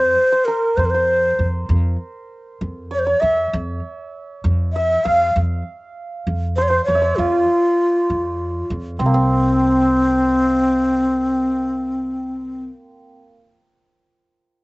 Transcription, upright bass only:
0.00 0.14 F2 medium
0.77 1.29 F2 medium
1.39 1.65 F2 medium
1.69 1.95 F2 medium
2.61 3.13 F2 medium
3.23 3.48 F2 medium
3.53 3.79 F2 medium
4.44 4.95 F2 medium
5.05 5.31 F2 medium
5.36 5.61 F2 medium
6.27 6.78 F2 medium
6.88 7.13 F2 medium
7.18 7.43 F2 medium
8.10 8.61 F2 medium
8.70 8.95 F2 medium
9.00 12.67 C2 medium

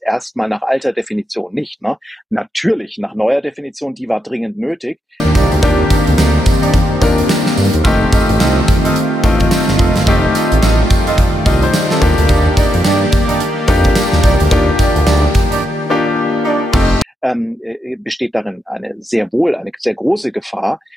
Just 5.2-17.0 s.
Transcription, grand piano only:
5.20 5.51 A#3 medium
5.20 5.52 D4 medium
5.20 5.52 F4 medium
5.20 5.52 G4 medium
5.63 6.57 A#3 medium
5.63 6.57 D4 medium
5.63 6.57 F4 medium
5.63 6.58 G4 medium
7.01 7.74 A#3 medium
7.01 7.74 D4 medium
7.01 7.74 F4 medium
7.01 7.74 A#4 medium
7.85 8.79 A3 medium
7.85 8.79 C4 medium
7.85 8.80 D#4 medium
7.85 8.80 G4 loud
9.23 9.96 A3 medium
9.23 9.96 C4 medium
9.23 9.96 D#4 medium
9.23 9.96 F4 medium
10.07 11.01 A3 medium
10.07 11.02 C4 medium
10.07 11.02 D#4 medium
10.07 11.02 G4 medium
11.46 11.62 G4 medium
11.46 11.62 D#5 medium
11.63 11.90 D#4 medium
11.63 11.89 C5 medium
11.91 12.17 C4 medium
11.91 12.17 A4 medium
12.01 12.96 A#3 loud
12.01 12.96 D4 medium
12.01 12.96 F4 medium
12.01 12.96 G4 loud
13.68 14.40 A#3 medium
13.68 14.41 D4 medium
13.68 14.41 F4 medium
13.68 14.41 G4 loud
14.51 15.46 A#3 medium
14.51 15.46 D4 medium
14.51 15.46 F4 medium
14.51 15.46 G4 medium
15.90 16.62 A#3 medium
15.90 16.63 D4 medium
15.90 16.63 F4 medium
15.90 16.63 G4 medium
16.73 17.02 A3 medium
16.73 17.02 C4 medium
16.73 17.02 D#4 medium
16.73 17.02 G4 medium

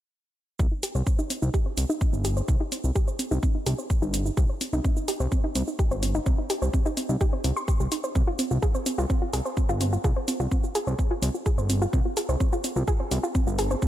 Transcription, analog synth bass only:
0.59 0.67 C2 medium
0.95 1.02 C2 medium
1.42 1.50 C2 medium
1.78 1.85 C2 medium
2.13 2.42 G1 medium
2.48 2.56 C2 medium
2.84 2.91 C2 medium
3.31 3.39 C2 medium
3.66 3.74 C2 medium
4.02 4.31 G1 medium
4.37 4.45 C2 medium
4.73 4.80 C2 medium
5.20 5.28 C2 medium
5.55 5.63 C2 medium
5.91 6.20 G1 medium
6.26 6.34 C2 medium
6.62 6.69 C2 medium
7.09 7.17 C2 medium
7.44 7.52 C2 medium
7.80 7.87 C2 medium
8.15 8.23 C2 medium
8.51 8.58 C2 medium
8.98 9.06 C2 medium
9.33 9.41 C2 medium
9.69 9.98 G1 medium
10.04 10.12 C2 medium
10.40 10.47 C2 medium
10.87 10.95 C2 medium
11.22 11.30 C2 medium
11.58 11.86 G1 medium
11.93 12.01 C2 loud
12.29 12.36 C2 medium
12.76 12.83 C2 medium
13.11 13.19 C2 medium
13.47 13.75 G1 medium
13.82 13.87 C2 loud

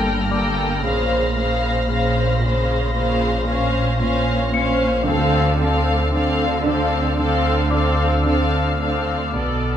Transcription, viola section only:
0.00 0.29 A#3 soft
0.30 0.82 A#3 soft
0.83 1.35 C#3 soft
1.36 1.88 C#3 soft
1.89 2.41 C#3 soft
2.43 2.94 C#3 soft
2.96 3.47 C#3 medium
3.49 4.00 C#4 soft
4.01 4.53 C#4 soft
4.54 5.06 C#4 soft
5.06 5.58 C4 medium
5.59 6.10 C4 soft
6.12 6.63 C4 soft
6.65 7.16 C4 medium
7.17 7.70 C4 medium
7.71 8.23 C4 medium
8.24 8.78 C4 soft
8.79 9.33 C4 soft
9.34 9.77 B3 soft

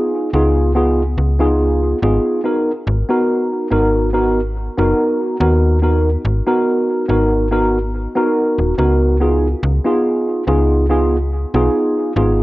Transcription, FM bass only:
0.33 1.17 C#2 medium
1.18 1.94 C#2 medium
2.02 2.19 G#1 loud
2.87 3.04 G#1 loud
3.72 4.69 G#1 medium
4.78 4.93 F#1 medium
5.40 6.17 D#2 loud
6.25 6.41 G#1 loud
7.09 8.07 G#1 medium
8.58 8.73 D#1 medium
8.78 9.55 C#2 medium
9.63 9.80 C#2 loud
10.47 11.45 C#2 medium
11.54 11.69 B1 medium
12.16 12.42 G#1 loud

